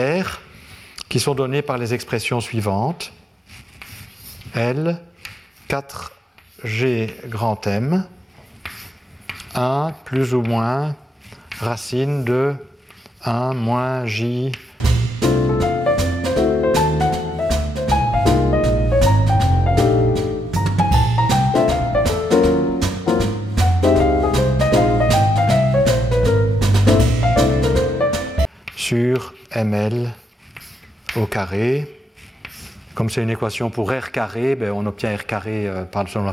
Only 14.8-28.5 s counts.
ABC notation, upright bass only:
X:1
M:4/4
L:1/8
Q:"Swing" 1/4=158
K:Bbdor
V:1 name="Upright bass" clef=bass
B,,, z C,,2 =E,,2 F,,2 | =D,,2 E,,2 =E,,2 D,,2 | (3D,, B,,, A,,, C,,2 B,,,2 A,,,2 | F,,,2 B,,,2 =A,,,2 G,,,2 |
B,,,2 C,, z (3=D,, B,,, =A,,, =E,,2 | E,, z _G,,2 A,,2 F,,2 | D,,2 C,,2 B,,,2 A,,,2 | C,,2 B,,,2 A,,,2 G,,,2 |
B,,,2 C,,2 =E,,2 F,,2 |]